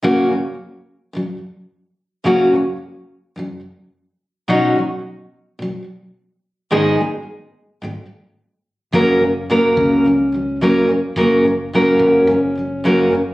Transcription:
X:1
M:4/4
L:1/8
Q:1/4=108
K:F#
V:1 name="Steel-string acoustic guitar" clef=bass
[F,,C,F,A,CF] [F,,C,F,] z2 [F,,C,F,] z3 | [F,,C,F,A,CF] [F,,C,F,] z2 [F,,C,F,] z3 | [B,,F,CDF] [B,,F,] z2 [B,,F,] z3 | [G,,D,G,B,DG] [G,,D,G,] z2 [G,,D,G,] z3 |
[F,,C,F,A,CA] [F,,C,F,] [F,,C,F,A,CA]2 [F,,C,F,] [F,,C,F,] [F,,C,F,A,CA] [F,,C,F,] | [F,,C,F,A,CA] [F,,C,F,] [F,,C,F,A,CA]2 [F,,C,F,] [F,,C,F,] [F,,C,F,A,CA] [F,,C,F,] |]
V:2 name="Fretless electric bass" clef=bass
z8 | z8 | z8 | z8 |
F,,,3 C,,4 z | F,,,3 F,,, F,,,4 |]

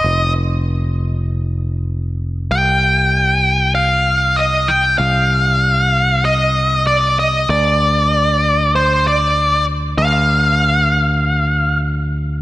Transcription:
X:1
M:4/4
L:1/8
Q:1/4=97
K:Cdor
V:1 name="Lead electric guitar"
e z6 z | g4 f2 e g | f4 e2 d e | d4 c d2 z |
f6 z2 |]
V:2 name="Picked electric bass" clef=bass
F,,,8 | C,,8 | C,,8 | D,,8 |
D,,8 |]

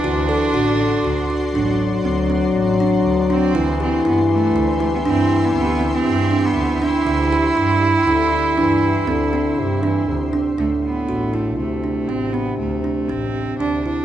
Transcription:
X:1
M:7/4
L:1/16
Q:1/4=120
K:Dmix
V:1 name="Ambient pad"
[Fdc']24- [Fdc']4 | [Gec']24- [Gec']4- | [Gec']24- [Gec']4 | z24 z4 |]
V:2 name="Kalimba"
F2 A2 F4 F2 F2 D4 C2 C4 D4 D2 | E2 G2 E4 E2 E2 D4 C2 C4 D4 D2 | E2 G2 E4 E2 z2 D4 C2 C4 D4 D2 | D4 F2 E4 D2 C2 C4 D2 C4 D2 E2 |]
V:3 name="Cello"
D12- D2 z12 C2- | C2 C2 B,2 A,4 A, B, C3 B, B,3 C4 B,3 E2- | E24 z4 | A,2 B,4 A,2 A,4 C2 B,2 A,4 C4 D2 D2 |]
V:4 name="French horn" clef=bass
E,4 D,6 z2 F,16 | E,24- E,4- | E,6 z2 D,4 E,4 D,4 C,2 E,2 C,4 | A,,8 C,16- C,4 |]
V:5 name="Double bass" clef=bass
D,,4 A,,,4 D,,2 z2 A,,,4 D,,4 A,,,4 D,,2 z2 | D,,4 G,,4 D,,2 z2 G,,4 D,,4 G,,4 D,,2 z2 | D,,4 G,,4 D,,2 z2 G,,4 D,,4 G,,4 D,,2 z2 | D,,2 z2 A,,,4 D,,4 A,,,4 D,,2 z2 A,,,4 D,,4 |]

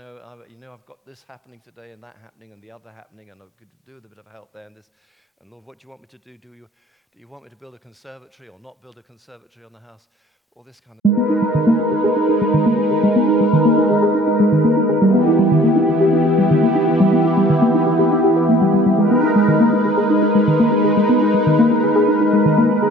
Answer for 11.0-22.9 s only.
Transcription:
X:1
M:4/4
L:1/16
Q:1/4=121
K:G#m
V:1 name="Analog synth pad"
[G,DAB]16- | [G,DAB]16 | [E,B,E=G]16- | [E,B,E=G]16 |
[G,DAB]16- | [G,DAB]16 |]
V:2 name="Synth arpeggio sound"
G, B, D G, D, A, D G G D D G, D, A, D G | G, B, D G, D, A, D G G D D G, D, A, D G | =G, B, E G, D, A, D =G G D E G, D, A, D G | =G, B, E G, D, A, D =G G D G B A, G, G, G, |
G, B, D G, D, A, D G G D D G, D, A, D G | G, B, D G, D, A, D G G D D G, D, A, D G |]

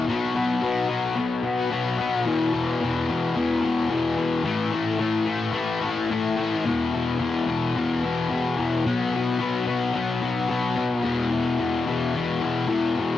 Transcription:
X:1
M:4/4
L:1/8
Q:1/4=109
K:Bdor
V:1 name="Distorted electric guitar" clef=bass
[B,,F,B,] [F,B,] [B,,F,B,] [F,B,] [B,,F,B,] [F,B,] [B,,F,B,] [F,B,] | [E,,B,,E,] [B,,E,] [E,,B,,E,] [B,,E,] [E,,B,,E,] [B,,E,] [E,,B,,E,] [B,,E,] | [A,,E,A,] [E,A,] [A,,E,A,] [E,A,] [A,,E,A,] [E,A,] [A,,E,A,] [E,A,] | [E,,B,,E,] [B,,E,] [E,,B,,E,] [B,,E,] [E,,B,,E,] [B,,E,] [E,,B,,E,] [B,,E,] |
[B,,F,B,] [F,B,] [B,,F,B,] [F,B,] [B,,F,B,] [F,B,] [B,,F,B,] [F,B,] | [E,,B,,E,] [B,,E,] [E,,B,,E,] [B,,E,] [E,,B,,E,] [B,,E,] [E,,B,,E,] [B,,E,] |]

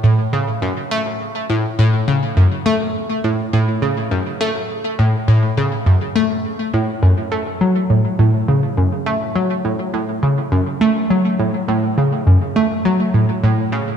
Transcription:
X:1
M:4/4
L:1/8
Q:1/4=103
K:F#m
V:1 name="Synth arpeggio sound" clef=bass
A,, C, F,, A, z A,, A,, C, | F,, A, z A,, A,, C, F,, A, | z A,, A,, C, F,, A, z A,, | F,, A, F, A,, A,, C, F,, A, |
F, A,, A,, C, F,, A, F, A,, | A,, C, F,, A, F, A,, A,, C, |]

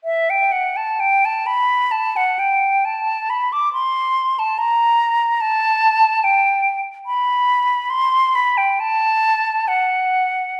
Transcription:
X:1
M:4/4
L:1/16
Q:1/4=68
K:Ador
V:1 name="Flute"
e g f a g a b2 a f g2 a2 b d' | c'3 a ^a4 =a4 g3 z | b4 c'2 b g a4 f4 |]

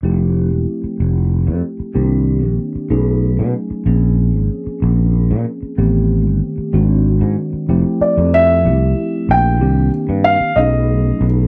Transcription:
X:1
M:6/8
L:1/16
Q:3/8=63
K:Bblyd
V:1 name="Grand piano"
z12 | z12 | z12 | z12 |
z2 d2 e6 g2- | g2 z2 f2 ^d4 z2 |]
V:2 name="Tine electric piano"
[F,A,CEG]12 | [_E,B,CDG]6 [^F,A,^C^D^G]6 | [F,B,C_D_A]12 | [_E,A,=B,CG]6 [E,_A,CD_G]6 |
[F,A,CEG]6 [F,A,CEG]6 | [_E,B,CDG]6 [^F,A,^C^D^G]6 |]
V:3 name="Fretless electric bass" clef=bass
F,,,3 E,,, z2 F,,,3 F,, z2 | C,,3 B,,, z2 =B,,,3 =B,, z2 | B,,,3 _A,,, z2 B,,,3 B,, z2 | A,,,3 G,,, z2 _A,,,3 _A,, z2 |
F,,, z2 F,,3 C,,2 z2 B,,,2 | C,,2 z G,,2 z =B,,,4 B,,,2 |]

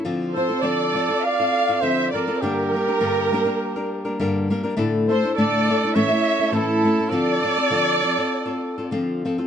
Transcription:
X:1
M:4/4
L:1/16
Q:"Swing" 1/4=102
K:Dm
V:1 name="Violin section"
z2 c2 d4 f4 e2 d2 | B12 z4 | z2 c2 d4 e4 A4 | d12 z4 |]
V:2 name="Trumpet"
z2 A2 A4 d4 c2 B2 | G12 z4 | z2 A2 A4 ^c4 E4 | A12 z4 |]
V:3 name="Nylon-string guitar"
[D,F,CFA]2 [F,CFA] [CFA] [D,F,CFA]2 [F,CFA] [CFA]2 [CFA]2 [CFA] [D,F,CFA]2 [F,CFA] [CFA] | [G,,D,G,B,DB]2 [G,B,DB] [G,B,DB] [G,,D,G,B,DB]2 [G,B,DB] [G,B,DB]2 [G,B,DB]2 [G,B,DB] [G,,D,G,B,DB]2 [G,B,DB] [G,B,DB] | [A,,D,A,DEA]2 [A,DEA] [A,DEA] [A,,D,A,DEA]2 [A,DEA] [A,DEA] [A,,E,A,^CEA] [A,CEA]2 [A,CEA] [A,,E,A,CEA]2 [A,CEA] [A,CEA] | [D,F,CFA]2 [F,CFA] [CFA] [D,F,CFA]2 [F,CFA] [CFA]2 [CFA]2 [CFA] [D,F,CFA]2 [F,CFA] [CFA] |]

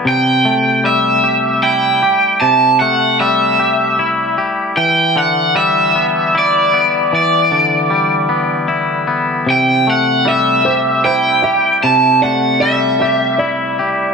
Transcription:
X:1
M:3/4
L:1/8
Q:1/4=76
K:Em
V:1 name="Overdriven electric guitar"
g2 e2 g2 | a f e3 z | g f e2 d2 | d4- d z |
g f e2 g2 | a f e3 z |]
V:2 name="Felt piano"
z6 | z6 | z6 | z6 |
z2 e c c e- | e d d e d2 |]
V:3 name="Clean electric guitar"
C, A, G, G E G | C, A, G, G E G | E, D, G, B, E B, | E, D, G, B, E B, |
C, A, G, G E G | C, A, G, G E G |]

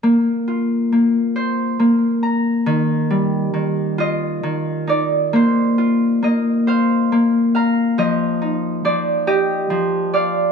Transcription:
X:1
M:6/8
L:1/8
Q:3/8=46
K:Eblyd
V:1 name="Harp"
z6 | z3 e2 d | c2 e f2 f | e2 d e2 d |]
V:2 name="Harp"
B, F B, c B, b | E, G, E, F E, E | B, F B, c B, b | F, E F, G F, f |]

